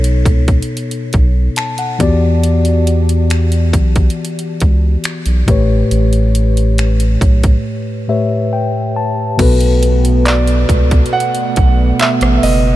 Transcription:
Already playing: analog synth bass B1, tine electric piano B2 B3 D#4 A4 C#5
0.04 closed hi-hat
0.25 analog synth bass C#2, kick, closed hi-hat
0.48 kick, closed hi-hat
0.62 closed hi-hat
0.77 closed hi-hat
0.91 closed hi-hat
1.13 analog synth bass B1, kick, closed hi-hat
1.56 tine electric piano A5, finger snap, closed hi-hat
1.78 tine electric piano F#5, closed hi-hat
1.99 analog synth bass E2, tine electric piano E3 B3 F#4 G4 D5, kick, closed hi-hat
2.03 tine electric piano D5
2.44 closed hi-hat
2.65 closed hi-hat
2.87 closed hi-hat
3.09 closed hi-hat
3.30 finger snap, closed hi-hat
3.52 closed hi-hat
3.73 analog synth bass B1, kick, closed hi-hat
3.96 kick, closed hi-hat
4.10 closed hi-hat
4.25 closed hi-hat
4.39 closed hi-hat
4.60 analog synth bass C#2, kick, closed hi-hat
5.04 finger snap, closed hi-hat
5.26 analog synth bass B1, closed hi-hat
5.46 analog synth bass A1, tine electric piano A2 A3 G4 B4, kick, closed hi-hat
5.51 tine electric piano C#5
5.91 analog synth bass A1, closed hi-hat
6.13 closed hi-hat
6.35 closed hi-hat
6.57 closed hi-hat
6.78 finger snap, closed hi-hat
7.00 closed hi-hat
7.21 analog synth bass B1, kick, closed hi-hat
7.43 kick, closed hi-hat
8.08 tine electric piano A2 A3 G4 B4 C#5 E5
8.53 tine electric piano G5
8.96 tine electric piano A5
9.38 analog synth bass B1, tine electric piano B2 B3 F#4 A4, analog synth pad B2 A3 B3, kick, closed hi-hat, crash
9.42 tine electric piano B4
9.60 closed hi-hat
9.83 closed hi-hat
10.05 closed hi-hat
10.26 grand piano D5, clap, closed hi-hat
10.47 closed hi-hat
10.69 analog synth bass C#2, kick, closed hi-hat
10.91 kick, closed hi-hat
11.06 closed hi-hat
11.13 grand piano F#5
11.20 closed hi-hat
11.35 closed hi-hat
11.56 analog synth bass B1, kick, closed hi-hat
11.99 grand piano E5, clap, closed hi-hat
12.21 analog synth bass A1, cross-stick, closed hi-hat
12.36 grand piano E5
12.43 analog synth bass F#1, grand piano D#5, open hi-hat

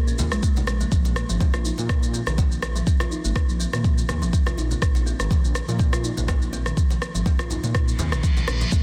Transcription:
Already playing: detuned saw bass A#2
0.07 kalimba C#4, shaker
0.18 detuned saw bass D#2, kalimba F4, high conga, low conga, shaker
0.32 detuned saw bass A#1, kalimba G#3, cross-stick, muted conga, shaker
0.43 kalimba A#3, kick, shaker
0.57 high conga, shaker
0.67 detuned saw bass A#1, cross-stick, muted conga, shaker
0.81 kalimba A#3, high conga, shaker
0.92 detuned saw bass A#1, kalimba F3, kick, shaker
1.05 muted conga, shaker
1.16 cross-stick, shaker
1.29 detuned saw bass G#1, kalimba F3, shaker
1.40 kalimba C4, kick, muted conga, high conga, shaker
1.54 detuned saw bass A#1, kalimba F4, cross-stick, shaker
1.65 kalimba D#4, shaker
1.78 detuned saw bass A#2, kalimba A#3, muted conga, shaker
1.89 kick, cross-stick, high conga, shaker
2.03 shaker
2.14 kalimba C4, shaker
2.26 detuned saw bass A#1, kalimba D#3, cross-stick, muted conga, high conga, shaker
2.38 kalimba F3, kick, high conga, low conga, shaker
2.52 shaker
2.62 cross-stick, muted conga, shaker
2.76 kalimba F3, shaker
2.87 kalimba C4, kick, shaker
3.00 kalimba F4, cross-stick, muted conga, high conga, shaker
3.11 kalimba D#4, shaker
3.24 detuned saw bass G#1, kalimba A#3, shaker
3.36 kick, cross-stick, muted conga, high conga, shaker
3.49 detuned saw bass A#1, shaker
3.60 kalimba C4, shaker
3.73 detuned saw bass A#2, kalimba D#3, cross-stick, muted conga, shaker
3.84 kalimba F3, kick, shaker
3.98 shaker
4.09 detuned saw bass D#2, cross-stick, high conga, low conga, shaker
4.22 detuned saw bass A#1, kalimba F3, muted conga, shaker
4.33 kalimba C4, kick, shaker
4.46 kalimba F4, cross-stick, high conga, shaker
4.57 detuned saw bass A#1, kalimba D#4, muted conga, shaker
4.71 kalimba A#3, high conga, shaker
4.82 detuned saw bass A#1, kick, cross-stick, shaker
4.95 muted conga, shaker
5.06 kalimba C4, shaker
5.20 detuned saw bass G#1, kalimba D#3, cross-stick, shaker
5.31 kalimba F3, kick, muted conga, high conga, shaker
5.44 detuned saw bass A#1, shaker
5.55 cross-stick, shaker
5.68 detuned saw bass A#2, kalimba F3, muted conga, shaker
5.79 kalimba C4, kick, high conga, shaker
5.93 kalimba F4, cross-stick, shaker
6.04 kalimba D#4, shaker
6.17 detuned saw bass A#1, kalimba A#3, muted conga, high conga, shaker
6.28 kick, cross-stick, high conga, low conga, shaker
6.42 shaker
6.53 kalimba C4, muted conga, shaker
6.66 kalimba D#3, cross-stick, shaker
6.77 kalimba F3, kick, shaker
6.90 muted conga, high conga, shaker
7.02 cross-stick, shaker
7.15 detuned saw bass G#1, kalimba F3, shaker
7.26 kalimba C4, kick, muted conga, high conga, shaker
7.39 detuned saw bass A#1, kalimba F4, cross-stick, shaker
7.50 kalimba D#4, low conga, shaker
7.64 detuned saw bass A#2, kalimba A#3, muted conga, shaker
7.75 kick, cross-stick, reverse cymbal, shaker
7.88 shaker
7.99 detuned saw bass D#2, kalimba C4, high conga, low conga, shaker
8.12 detuned saw bass A#1, kalimba D#3, cross-stick, muted conga, shaker
8.23 kalimba F3, kick, shaker
8.37 high conga, shaker
8.48 detuned saw bass A#1, cross-stick, muted conga, shaker
8.61 kalimba F3, high conga, shaker
8.72 detuned saw bass A#1, kalimba A#3, kick, shaker

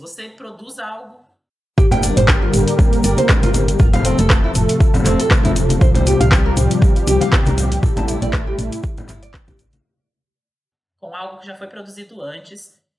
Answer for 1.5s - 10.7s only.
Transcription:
1.78 fm bass G1, analog synth pad D3 G3 A#3 G4 A#4, nylon-string guitar G4, kick, mid tom, shaker
1.91 nylon-string guitar G5, closed hi-hat, low conga, shaker
2.03 nylon-string guitar D4, open hi-hat, shaker
2.17 fm bass G1, nylon-string guitar C5, closed hi-hat, mid tom, shaker
2.28 kick, cross-stick, clap, shaker
2.42 nylon-string guitar F4
2.54 fm bass G1, mid tom, open hi-hat, shaker
2.68 closed hi-hat, shaker
2.79 kick, low conga, shaker
2.93 closed hi-hat, shaker
3.04 fm bass G1, nylon-string guitar D4, open hi-hat, shaker
3.17 nylon-string guitar C5, closed hi-hat, high conga, shaker
3.29 kick, cross-stick, clap, low conga, shaker
3.43 fm bass G1, nylon-string guitar F4, closed hi-hat, high conga, shaker
3.54 open hi-hat, low conga, shaker
3.68 closed hi-hat, shaker
3.79 fm bass F1, analog synth pad C3 F3 A3 A4, nylon-string guitar F4, kick, mid tom, shaker
3.93 nylon-string guitar F5, closed hi-hat, low conga, shaker
4.05 nylon-string guitar C4, open hi-hat, shaker
4.18 fm bass F1, nylon-string guitar A4, closed hi-hat, shaker
4.30 kick, cross-stick, clap, shaker
4.44 nylon-string guitar E4
4.55 fm bass F1, mid tom, open hi-hat, shaker
4.69 closed hi-hat, shaker
4.80 kick, shaker
4.94 closed hi-hat, low conga, shaker
5.05 fm bass F1, nylon-string guitar C4, clap, open hi-hat, high conga, shaker
5.20 nylon-string guitar A4, closed hi-hat, shaker
5.30 kick, cross-stick, clap, high conga, shaker
5.44 fm bass F1, nylon-string guitar E4, closed hi-hat, high conga, low conga, shaker
5.56 open hi-hat, shaker
5.69 closed hi-hat, high conga, shaker
5.81 fm bass C2, analog synth pad G3 G4, nylon-string guitar C5, kick, mid tom, shaker
5.95 nylon-string guitar C5, closed hi-hat, low conga, shaker
6.06 nylon-string guitar G4, open hi-hat, shaker
6.20 fm bass C2, nylon-string guitar F5, closed hi-hat, mid tom, shaker
6.32 kick, cross-stick, clap, shaker
6.46 nylon-string guitar A#4
6.57 fm bass C2, mid tom, open hi-hat, shaker
6.71 closed hi-hat, shaker
6.82 kick, low conga, shaker
6.96 closed hi-hat, shaker
7.07 fm bass C2, nylon-string guitar G4, open hi-hat, shaker
7.21 nylon-string guitar F5, closed hi-hat, high conga, shaker
7.32 kick, cross-stick, clap, low conga, shaker
7.46 fm bass C2, nylon-string guitar A#4, closed hi-hat, high conga, shaker
7.58 open hi-hat, low conga, shaker
7.72 closed hi-hat, shaker
7.83 fm bass A1, analog synth pad A3 E4, nylon-string guitar A4, kick, mid tom, shaker
7.96 nylon-string guitar A5, closed hi-hat, high conga, low conga, shaker
8.08 nylon-string guitar E4, open hi-hat, shaker
8.22 fm bass A1, nylon-string guitar D5, closed hi-hat, mid tom, high conga, shaker
8.33 kick, cross-stick, clap, shaker
8.47 nylon-string guitar G4
8.59 fm bass A1, mid tom, open hi-hat, shaker
8.72 closed hi-hat, shaker
8.83 kick, shaker
8.97 closed hi-hat, low conga, shaker
9.09 fm bass G1, nylon-string guitar E4, clap, open hi-hat, high conga, shaker
9.23 nylon-string guitar D5, closed hi-hat, shaker
9.34 kick, cross-stick, clap, high conga, shaker
9.48 fm bass A1, nylon-string guitar G4, kick, closed hi-hat, high conga, low conga, shaker
9.59 open hi-hat, shaker
9.73 closed hi-hat, high conga, shaker

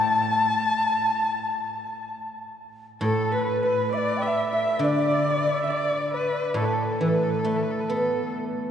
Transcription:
Already playing: guzheng A2, hammered dulcimer D5 E5 G5 A5, xiao A5, erhu A5
3.01 guzheng A2, erhu A4, xiao A4, hammered dulcimer A4
3.32 hammered dulcimer B4, erhu B4, xiao B4
3.62 erhu B4, hammered dulcimer B4, xiao B4
3.92 erhu D5, hammered dulcimer D5, xiao E5
3.97 xiao D5
4.17 xiao G5
4.22 erhu E5, hammered dulcimer E5, xiao G5
4.27 xiao E5
4.50 erhu E5, xiao E5, hammered dulcimer E5
4.79 guzheng D3, erhu D5, xiao D5 E5
4.84 hammered dulcimer D5
4.92 hammered dulcimer D5
4.98 hammered dulcimer D5
5.06 hammered dulcimer D5
5.11 hammered dulcimer D5
5.20 hammered dulcimer D5
5.30 hammered dulcimer D5
5.37 hammered dulcimer D5
5.47 hammered dulcimer E5
5.61 xiao E5, erhu E5, hammered dulcimer E5
5.68 erhu D5, hammered dulcimer D5, xiao E5
5.73 xiao D5
6.13 erhu B4, xiao B4
6.54 guzheng A2, hammered dulcimer A4, erhu A4, xiao B4
6.61 xiao A4, erhu B4
6.73 erhu A4
6.83 erhu B4
6.92 erhu A4
7.01 guzheng E3, erhu B4
7.08 erhu A4
7.14 erhu B4
7.23 erhu A4
7.30 erhu B4
7.39 erhu A4
7.44 guzheng A3, erhu B4
7.56 erhu A4
7.63 erhu B4
7.71 erhu A4
7.80 erhu B4
7.88 guzheng B3, erhu A4

